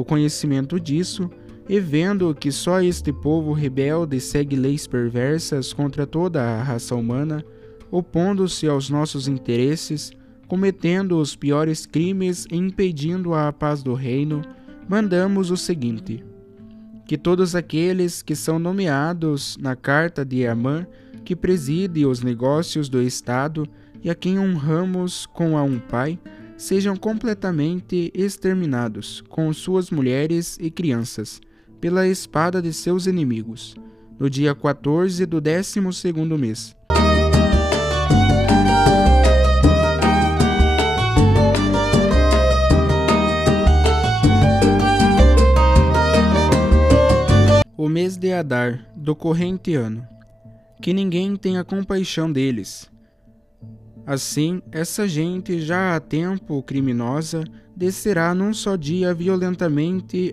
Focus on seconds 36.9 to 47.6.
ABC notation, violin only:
X:1
M:4/4
L:1/8
Q:1/4=157
K:Gm
V:1 name="Violin"
e2 e d3 ^f2 | g g3 e2 e2 | g2 ^f4 A2 | d d2 e4 e- |
e3 ^f3 f g- | g g2 d c c2 e- | e d c c3 d d |]